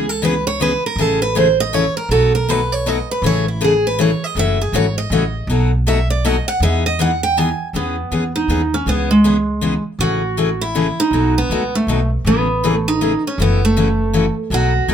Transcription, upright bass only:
Already playing: C#2
0.96 A1
2.09 B1
3.22 A1
4.35 F#1
4.72 G#1
5.10 A1
5.47 B1
6.60 E2
7.73 E2
8.11 E2
8.48 D#2
8.86 C#2
9.99 A1
11.11 B1
11.50 C#2
11.87 B1
12.25 A1
13.38 F#1
14.50 B1
14.88 C#2

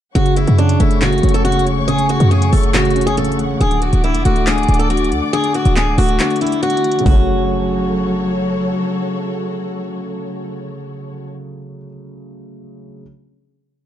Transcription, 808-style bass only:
0.15 F#1
0.48 F#2
0.80 F#1
1.23 F#1
2.20 F#2
2.53 F#1
3.61 D1
3.93 D1
4.15 E1
4.25 D1
4.69 D1
5.12 D2
5.66 D1
5.98 D1
7.06 F#1

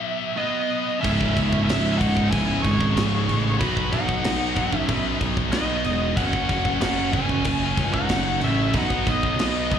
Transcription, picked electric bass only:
1.04 C#1
1.37 C#1
1.70 C#1
2.01 C#1
2.33 C#1
2.64 G#1
2.96 C#1
3.29 A1
3.61 B1
3.93 B1
4.25 B1
4.56 B1
4.89 B1
5.21 B1
5.52 B1
5.85 E1
6.17 F#1
6.49 F#1
6.81 F#1
7.13 F#1
7.45 F#1
7.78 C#2
8.09 F#1
8.41 A1
8.74 B1
9.08 B1
9.36 B1
9.72 B1

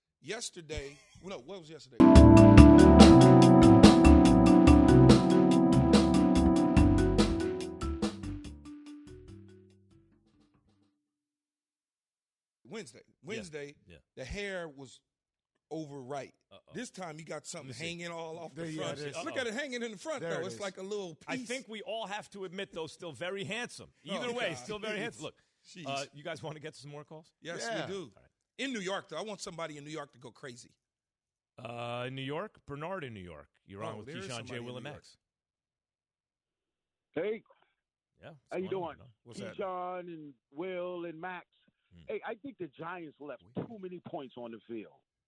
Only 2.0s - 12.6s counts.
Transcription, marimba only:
Already playing: C4
2.37 D4
2.58 D4
2.78 F#4
2.99 E4
3.21 F#4
3.63 E4
4.05 D4
4.47 D4
4.68 D4
4.89 F#4
5.10 E4
5.31 F#4
5.72 E4
6.14 D4
6.56 D4
6.77 D4
6.98 F#4
7.20 E4
7.40 F#4
7.82 E4
8.23 D4
8.65 D4
8.86 D4
9.08 F#4
9.28 E4
9.48 F#4
9.91 E4
10.34 D4
10.76 D4

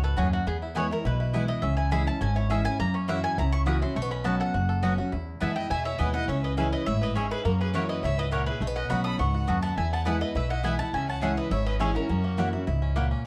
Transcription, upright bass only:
Already playing: C#2
0.17 D#2
0.46 E2
1.05 B1
1.63 C#2
2.21 G#1
2.79 F#2
3.38 C#2
3.95 B1
4.54 F#1
5.13 E2
5.41 F#2
5.70 E2
5.99 D#2
6.28 C#2
6.87 G#1
7.45 F#2
8.03 C#2
8.60 B1
8.90 B1
9.19 C#2
9.48 D#2
9.77 E2
10.35 B1
10.93 C#2
11.51 G#1
12.09 F#2
12.68 C#2

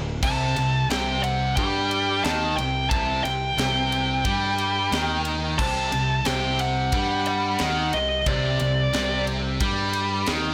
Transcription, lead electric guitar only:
0.23 A5
0.91 G5
1.23 F#5
1.56 G5
2.24 A5
2.57 G5
2.90 A5
3.24 G5
5.58 A5
6.27 G5
6.61 F#5
7.28 F#5
7.94 D#5
8.28 D5

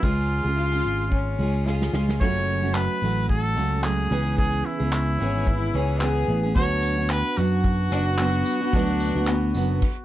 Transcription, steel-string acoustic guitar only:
0.02 C#3 G#3 C#4 F4 G#4
0.45 C#4 F4 G#4
0.71 C#4 F4 G#4
1.39 G#3 C#4 F4 G#4
1.66 G#3 C#4 F4 G#4
1.93 G#3 C#4 F4 G#4
2.20 F#2 C#3 F#3 A3 C#4 F#4
2.62 F#3 A3 C#4 F#4
3.01 F#3 A3 C#4 F#4
3.55 F#3 A3 C#4 F#4
3.83 F#3 A3 C#4 F#4
4.10 C#3 E3 B3 C#4 G#4
4.79 B3 C#4 G#4
5.19 E3 B3 C#4 G#4
5.73 E3 B3 C#4 G#4
6.01 E3 B3 C#4 G#4
6.43 B3 C#4 G#4
6.56 D3 F#3 B3 D4 F#4
6.97 B3 D4 F#4
7.37 F#3 B3 D4 F#4
7.91 F#3 B3 D4 F#4
8.18 F#3 B3 D4 F#4
8.61 B3 D4 F#4
8.74 D3 F#3 B3 D4 F#4
9.16 B3 D4 F#4
9.55 F#3 B3 D4 F#4

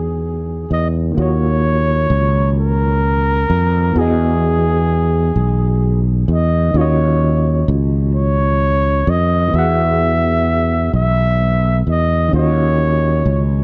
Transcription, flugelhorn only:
Already playing: G#4
0.72 D#5
1.20 C#5
2.59 A#4
3.98 G#4
6.31 D#5
6.77 C#5
8.15 C#5
9.10 D#5
9.56 E5
10.95 E5
11.89 D#5
12.35 C#5

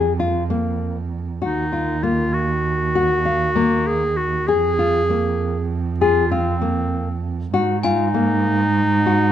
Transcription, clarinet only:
1.41 D#4
2.03 F4
2.33 F#4
3.87 G#4
4.17 F#4
4.47 G#4
5.99 F4
6.31 C4
7.53 D#4

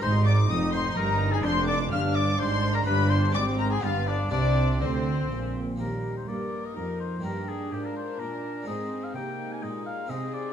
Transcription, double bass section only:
0.03 G#1
0.50 F1
0.97 G1
1.45 F1
1.92 G1
2.39 G#1
2.87 G1
3.35 G#1
3.83 G1
4.32 C2
4.81 D2
5.31 A#1

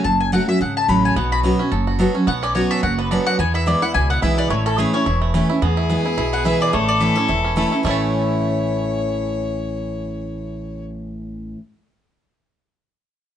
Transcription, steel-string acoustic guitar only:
0.04 F#2
0.32 F#3 A3 C#4 F#4
0.48 C#4 F#4
0.61 C#3
0.88 F#3 A3 C#4 F#4
1.16 B2
1.43 F#3 B3 C#4 F#4
1.59 C#4 F#4
1.72 F#2
1.99 F#3 B3 C#4 F#4
2.14 C#4 F#4
2.27 B2
2.55 F#3 B3 C#4 F#4
2.83 F#2
3.11 F#3 B3 C#4 F#4
3.39 E2
3.66 E3 G#3 B3 E4
3.82 B3 E4
3.95 B2
4.22 E3 G#3 B3 E4
4.50 A2
4.78 E3 A3 C#4 E4
4.93 C#4 E4
5.06 E2
5.34 E3 A3 C#4 E4
5.49 C#4 E4
5.62 E2
5.89 E3 G#3 B3 E4
6.05 B3 E4
6.18 B2
6.44 E3 G#3 B3 E4
6.73 A2
7.00 E3 A3 C#4 E4
7.16 C#4 E4
7.28 E2
7.56 E3 A3 C#4 E4
7.71 C#4 E4
7.83 A2 E3 A3 C#4 E4

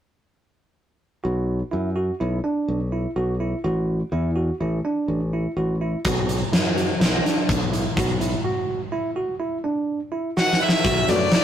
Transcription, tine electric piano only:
1.24 F#4
1.71 E4
1.96 F#4
2.20 E4
2.44 D4
2.92 E4
3.16 F#4
3.40 E4
3.64 F#4
4.12 E4
4.36 F#4
4.60 E4
4.85 D4
5.33 E4
5.57 F#4
5.81 E4
6.05 F#4
6.52 E4
6.76 F#4
7.00 E4
7.24 D4
7.72 E4
7.97 F#4
8.20 E4
8.44 F#4
8.92 E4
9.16 F#4
9.40 E4
9.64 D4
10.12 E4
10.37 F#4
10.60 E4
10.84 F#4
11.34 E4

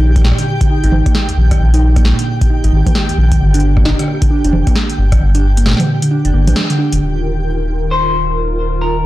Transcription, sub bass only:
Already playing: A#1
0.84 G#1
0.92 G#1
1.37 A#1
1.60 A#1
2.64 G#1
2.73 G#1
3.18 A#1
3.40 G1
4.44 F1
4.53 F1
4.98 G1
5.21 G1
6.25 F1
6.33 G1
6.47 A#1
6.93 F1
7.01 D#1

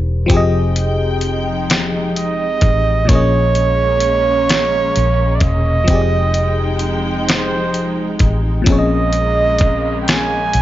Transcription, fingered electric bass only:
Already playing: E1
0.31 F1
2.63 A1
3.10 A#1
4.97 A#1
5.42 E1
5.89 F1
8.21 A1
8.68 A#1
10.55 A#1

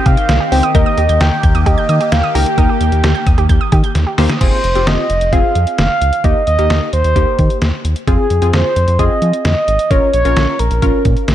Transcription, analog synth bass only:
0.06 C3
0.29 C2
0.52 C#2
0.75 D#2
0.98 D#2
1.09 D#2
1.21 D#2
1.43 D#2
1.55 D#2
1.66 D#2
1.89 D#3
2.12 D#2
2.35 C#2
2.58 D#2
2.81 D#2
2.92 D#2
3.04 D#2
3.27 D#2
3.38 D#2
3.49 D#2
3.72 D#3
3.95 D#2
4.18 D#2
4.41 F1
4.64 F1
4.75 F1
4.87 F1
5.10 F1
5.21 F1
5.33 F1
5.55 F2
5.79 F1
6.01 C#2
6.24 D#2
6.47 D#2
6.59 D#2
6.70 D#2
6.93 D#2
7.04 D#2
7.16 D#2
7.39 D#3
7.62 D#2
7.85 D#2
8.07 F2
8.31 F2
8.42 F2
8.53 F2
8.76 F2
8.88 F2
8.99 F2
9.22 F3
9.45 F2
9.68 G#1
9.91 A#1
10.14 A#1
10.25 A#1
10.37 A#1
10.60 A#1
10.71 A#1
10.82 A#1
11.05 A#2
11.28 A#1

